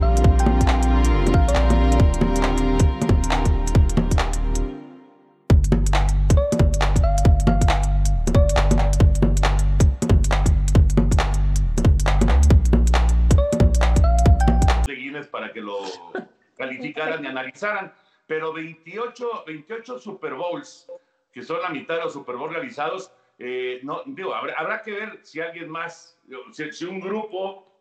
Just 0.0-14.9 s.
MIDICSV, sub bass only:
0, 0, Header, 1, 2, 480
1, 0, Start_track
1, 0, Key_signature, -2, "minor"
1, 0, Tempo, 437956
1, 267, Time_signature, 4, 2, 24, 8
1, 16285, End_track
2, 0, Start_track
2, 0, Title_t, "Sub bass"
2, 0, Program_c, 0, 38
2, 27, Note_on_c, 0, 34, 81
2, 254, Note_off_c, 0, 34, 0
2, 266, Note_on_c, 0, 34, 97
2, 1229, Note_on_c, 0, 29, 88
2, 1245, Note_off_c, 0, 34, 0
2, 1465, Note_on_c, 0, 34, 98
2, 1481, Note_off_c, 0, 29, 0
2, 1693, Note_off_c, 0, 34, 0
2, 1709, Note_on_c, 0, 34, 87
2, 2178, Note_off_c, 0, 34, 0
2, 2187, Note_on_c, 0, 27, 96
2, 3137, Note_off_c, 0, 27, 0
2, 3389, Note_on_c, 0, 27, 84
2, 3858, Note_off_c, 0, 27, 0
2, 3867, Note_on_c, 0, 27, 82
2, 4094, Note_off_c, 0, 27, 0
2, 4112, Note_on_c, 0, 27, 100
2, 5070, Note_off_c, 0, 27, 0
2, 6027, Note_on_c, 0, 31, 100
2, 6977, Note_off_c, 0, 31, 0
2, 7225, Note_on_c, 0, 31, 86
2, 7696, Note_off_c, 0, 31, 0
2, 7709, Note_on_c, 0, 31, 79
2, 7935, Note_off_c, 0, 31, 0
2, 7946, Note_on_c, 0, 31, 105
2, 8911, Note_on_c, 0, 26, 92
2, 8927, Note_off_c, 0, 31, 0
2, 9147, Note_on_c, 0, 31, 100
2, 9164, Note_off_c, 0, 26, 0
2, 9374, Note_off_c, 0, 31, 0
2, 9386, Note_on_c, 0, 31, 92
2, 9856, Note_off_c, 0, 31, 0
2, 9867, Note_on_c, 0, 31, 104
2, 10817, Note_off_c, 0, 31, 0
2, 11066, Note_on_c, 0, 31, 88
2, 11536, Note_off_c, 0, 31, 0
2, 11543, Note_on_c, 0, 31, 82
2, 11772, Note_off_c, 0, 31, 0
2, 11785, Note_on_c, 0, 31, 98
2, 12743, Note_on_c, 0, 26, 91
2, 12759, Note_off_c, 0, 31, 0
2, 12981, Note_on_c, 0, 31, 89
2, 12998, Note_off_c, 0, 26, 0
2, 13463, Note_on_c, 0, 38, 101
2, 13479, Note_off_c, 0, 31, 0
2, 13692, Note_off_c, 0, 38, 0
2, 13705, Note_on_c, 0, 34, 103
2, 14656, Note_off_c, 0, 34, 0
2, 14907, Note_on_c, 0, 34, 87
2, 15377, Note_off_c, 0, 34, 0
2, 15388, Note_on_c, 0, 34, 80
2, 15615, Note_off_c, 0, 34, 0
2, 15624, Note_on_c, 0, 34, 102
2, 16285, Note_off_c, 0, 34, 0
2, 16285, End_track
0, 0, End_of_file